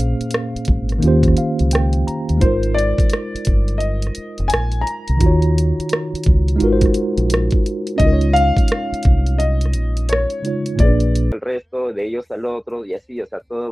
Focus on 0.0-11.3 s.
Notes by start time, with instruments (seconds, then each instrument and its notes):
Already playing: fingered electric bass A#1, tine electric piano A#2 A#3 C#4 G#4 C5, grand piano F5
0.00 closed hi-hat
0.21 muted fingered electric bass stroke, closed hi-hat
0.31 cross-stick, closed hi-hat
0.55 muted fingered electric bass stroke, closed hi-hat
0.65 fingered electric bass G#1, kick, closed hi-hat
0.89 cross-stick, closed hi-hat
0.99 tine electric piano D#3 A#3 C#4, closed hi-hat
1.03 fingered electric bass D#2, tine electric piano F4 G4
1.08 tine electric piano C5
1.23 kick, closed hi-hat
1.28 cross-stick
1.37 tine electric piano F5, muted fingered electric bass stroke, closed hi-hat
1.59 fingered electric bass C#2, closed hi-hat
1.71 tine electric piano G5, cross-stick, closed hi-hat
1.93 closed hi-hat
2.07 tine electric piano A#5, closed hi-hat
2.29 fingered electric bass D#2, closed hi-hat
2.37 tine electric piano G#3 D#4, grand piano C5
2.41 fingered electric bass G#1, tine electric piano F4 A#4, kick, closed hi-hat
2.47 tine electric piano C5
2.63 closed hi-hat
2.74 grand piano D5
2.79 closed hi-hat
2.98 muted fingered electric bass stroke, kick, closed hi-hat
3.10 cross-stick, closed hi-hat
3.35 muted fingered electric bass stroke, closed hi-hat
3.45 fingered electric bass G1, kick, closed hi-hat
3.68 closed hi-hat
3.78 grand piano D#5, closed hi-hat
4.02 closed hi-hat
4.07 cross-stick
4.15 muted fingered electric bass stroke, closed hi-hat
4.38 fingered electric bass F1, closed hi-hat
4.48 grand piano G#5, closed hi-hat
4.53 fingered electric bass A#1, cross-stick
4.72 closed hi-hat
4.81 grand piano A#5
4.87 closed hi-hat
5.08 fingered electric bass C2, closed hi-hat
5.17 tine electric piano D#3 D#4, closed hi-hat
5.21 fingered electric bass D#2, tine electric piano F4 F#4, kick
5.26 tine electric piano C#5
5.42 closed hi-hat
5.58 closed hi-hat
5.79 muted fingered electric bass stroke, closed hi-hat
5.89 cross-stick, closed hi-hat
6.14 muted fingered electric bass stroke, closed hi-hat
6.24 fingered electric bass C#2, kick, closed hi-hat
6.48 closed hi-hat
6.56 tine electric piano G#3 D#4
6.60 fingered electric bass G#1, tine electric piano F4 F#4 A#4, closed hi-hat
6.66 tine electric piano B4
6.73 tine electric piano C5
6.81 kick, closed hi-hat
6.86 cross-stick
6.94 closed hi-hat
7.18 fingered electric bass A#1, closed hi-hat
7.30 cross-stick, closed hi-hat
7.51 kick, closed hi-hat
7.66 closed hi-hat
7.87 closed hi-hat
7.96 fingered electric bass C#2, tine electric piano G#3 C#4, grand piano D#5, kick, closed hi-hat
8.02 tine electric piano D#4 F4
8.06 tine electric piano A#4
8.13 tine electric piano C#5
8.21 closed hi-hat
8.33 grand piano F5, closed hi-hat
8.57 muted fingered electric bass stroke, kick, closed hi-hat
8.68 cross-stick, closed hi-hat
8.92 muted fingered electric bass stroke, closed hi-hat
9.03 fingered electric bass C2, kick, closed hi-hat
9.26 closed hi-hat
9.38 grand piano D#5, closed hi-hat
9.61 closed hi-hat
9.66 cross-stick
9.73 fingered electric bass A#1, closed hi-hat
9.97 closed hi-hat
10.09 grand piano C#5, cross-stick, closed hi-hat
10.30 closed hi-hat
10.42 tine electric piano C#3 G#3 D#4, closed hi-hat
10.46 tine electric piano F4 C#5
10.66 closed hi-hat
10.76 tine electric piano A#2 A#3, kick, closed hi-hat
10.80 fingered electric bass A#1, tine electric piano C#4 G#4, grand piano D5
10.85 tine electric piano D4 B4
11.00 closed hi-hat
11.15 closed hi-hat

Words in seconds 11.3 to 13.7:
al resto, de ellos al otro, y así, o sea, todo